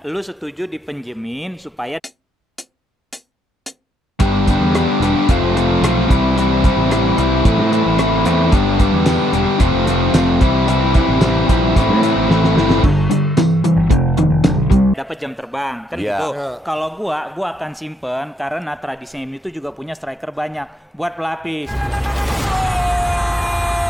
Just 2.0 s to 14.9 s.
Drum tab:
CC |----------------|----------------|----------------|----------------|
HH |x---x---x---x---|x-x-x-x-x-x-x-x-|x-x-x-x-x-x-x-x-|x-x-x-x-x-x-x-x-|
TB |----------------|----------------|----------------|----x-------x---|
SD |----------------|----r-------r---|----r-------r---|----o-------o---|
BD |----------------|o-o-----o-----o-|--o-----o-------|o-o-----o-----o-|

CC |----------------|x---------------|
HH |x-x-x-x-x-x-----|--x-x-x-x-x-x-x-|
TB |----x-----------|----x-------x---|
SD |----o-------oooo|----o-------o---|
BD |--o---o-o-------|o-------o-----o-|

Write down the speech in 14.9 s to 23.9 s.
dapat jam terbang, kan Iya. gitu. Iya. Kalau gua, gua akan simpen karena tradisi MU itu juga punya striker banyak buat pelapis.